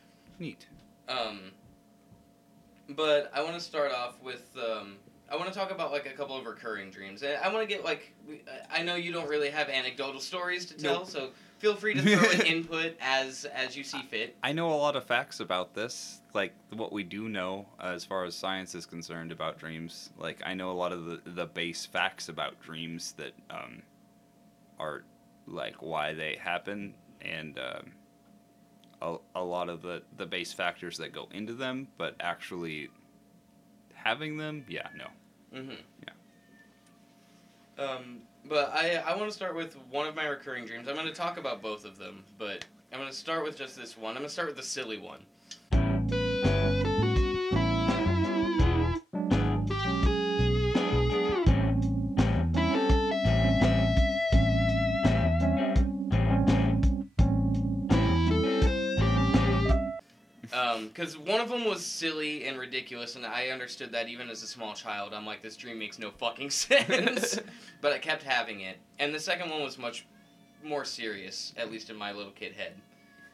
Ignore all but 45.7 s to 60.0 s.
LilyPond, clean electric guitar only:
\new Staff \with { instrumentName = "Clean electric guitar" } { \time 4/4 \key a \mixolydian \tempo 4 = 84 <a, g cis' e'>16 r8. <a, g cis' e'>16 r4. r16 <a, g cis' e'>16 r16 <g cis' e'>16 r16 | <e b d' gis'>16 r8. <e b d' gis'>16 r4. r16 <e b d' gis'>16 r16 <b d' gis'>16 r16 | <a, g bis cis'>16 r8. <a, g bis cis'>16 r8 <g bis cis'>16 r8 <a, g bis cis'>16 r16 <a, g bis cis'>16 r8. | r4 <a, g bis cis'>16 r8 <g bis cis'>16 r8 <a, g bis cis'>16 r16 <a, g bis cis'>16 r8. |
r4 <a, g bis cis'>16 r8 <g bis cis'>16 r8 <a, g bis cis'>16 r16 <a, g bis cis'>16 r8. | }